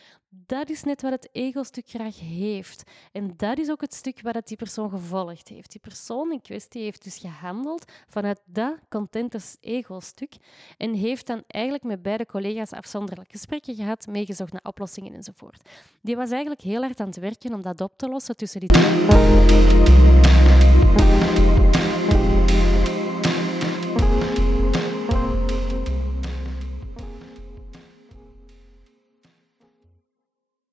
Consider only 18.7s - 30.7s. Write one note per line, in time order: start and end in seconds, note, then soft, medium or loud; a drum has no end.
18.70 19.06 G#3 medium
18.70 30.01 C4 medium
18.70 19.07 D#4 medium
18.70 23.94 F4 medium
18.70 19.09 G4 medium
18.70 30.01 C5 medium
18.70 23.94 D#5 medium
18.74 snare loud
18.74 ride medium
19.09 19.30 D#1 medium
19.09 20.94 G#3 medium
19.09 20.95 D#4 medium
19.09 kick medium
19.09 ride medium
19.15 20.97 A#4 medium
19.33 19.83 F1 medium
19.49 ride medium
19.70 ride soft
19.86 20.79 C2 medium
19.86 ride medium
20.24 snare loud
20.24 ride medium
20.46 snare medium
20.61 ride medium
20.82 kick medium
20.96 21.17 F1 loud
20.96 22.06 G#3 medium
20.96 22.07 D#4 medium
20.96 kick loud
20.96 ride medium
21.02 22.09 G4 loud
21.22 snare medium
21.36 21.55 F1 loud
21.36 ride medium
21.57 21.72 F1 medium
21.57 kick medium
21.73 snare loud
21.73 ride medium
22.09 22.30 D#1 medium
22.09 23.93 G#3 medium
22.09 23.95 D#4 medium
22.09 kick medium
22.09 ride medium
22.15 23.96 G4 medium
22.33 22.83 F1 medium
22.48 ride medium
22.86 ride medium
23.24 snare loud
23.24 ride medium
23.61 snare soft
23.61 ride medium
23.83 ride soft
23.96 24.17 F1 loud
23.96 25.06 A#3 medium
23.96 25.07 C4 medium
23.96 29.94 G#4 medium
23.96 29.94 C5 medium
23.96 26.95 A#5 medium
23.96 kick loud
23.96 ride medium
24.02 25.09 G#4 medium
24.21 snare soft
24.36 24.55 F1 loud
24.36 ride medium
24.58 24.72 F1 medium
24.74 snare loud
24.74 ride medium
25.09 25.30 D#1 medium
25.09 26.93 A#3 medium
25.09 26.95 C4 medium
25.09 kick medium
25.09 ride medium
25.15 26.97 C5 medium
25.33 25.83 F1 medium
25.49 ride medium
25.70 ride soft
25.86 26.78 C2 medium
25.86 ride medium
26.23 snare loud
26.23 ride medium
26.46 snare soft
26.61 ride medium
26.82 kick medium
26.96 27.17 F1 loud
26.96 28.06 A#3 medium
26.96 28.07 C4 medium
26.96 29.96 C6 medium
26.96 kick loud
26.96 ride medium
27.03 28.09 G#4 medium
27.21 snare soft
27.36 27.55 F1 loud
27.36 ride medium
27.57 27.72 F1 medium
27.57 kick medium
27.73 snare loud
27.73 ride medium
28.09 28.30 D#1 medium
28.09 29.57 A#3 medium
28.09 29.58 C4 medium
28.09 kick medium
28.09 ride medium
28.15 29.60 G#4 medium
28.33 28.83 F1 medium
28.49 ride medium
28.86 ride medium
29.23 snare loud
29.23 ride medium
29.60 29.94 A#3 medium
29.60 29.95 C4 medium
29.60 29.96 G#4 medium
29.60 snare soft
29.60 ride medium
29.82 29.97 F2 medium
29.82 ride soft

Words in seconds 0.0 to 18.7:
Dat is net wat het ego-stuk graag heeft. En dat is ook het stuk wat die persoon gevolgd heeft. Die persoon in kwestie heeft dus gehandeld vanuit dat contente ego-stuk en heeft dan eigenlijk met beide collega's afzonderlijk gesprekken gehad, meegezocht naar oplossingen enzovoort. Die was eigenlijk heel hard aan het werken om dat op te lossen tussen die